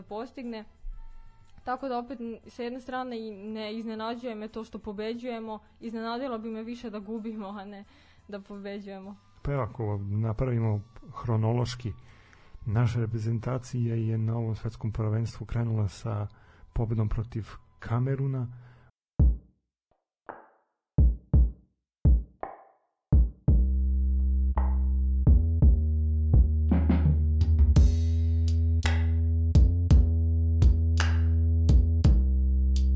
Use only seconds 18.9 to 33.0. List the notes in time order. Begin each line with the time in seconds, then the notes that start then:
19.19 kick, closed hi-hat
19.91 closed hi-hat
20.26 finger snap, closed hi-hat
20.98 kick, closed hi-hat
21.33 kick, closed hi-hat
22.05 kick, closed hi-hat
22.41 finger snap, closed hi-hat
23.13 kick, closed hi-hat
23.48 C2, kick, closed hi-hat
24.19 closed hi-hat
24.55 C2, finger snap, closed hi-hat
25.27 E2, kick, closed hi-hat
25.62 D#2, kick, closed hi-hat
26.34 kick, closed hi-hat
26.69 snare, closed hi-hat
26.90 snare
27.05 high tom
27.41 closed hi-hat, mid tom
27.59 floor tom
27.76 E2, kick, closed hi-hat, crash
28.48 closed hi-hat
28.83 E2, finger snap, closed hi-hat
29.55 F2, kick, closed hi-hat
29.91 E2, kick, closed hi-hat
30.62 kick, closed hi-hat
30.97 finger snap, closed hi-hat
31.69 kick, closed hi-hat
32.04 C2, kick, closed hi-hat
32.76 closed hi-hat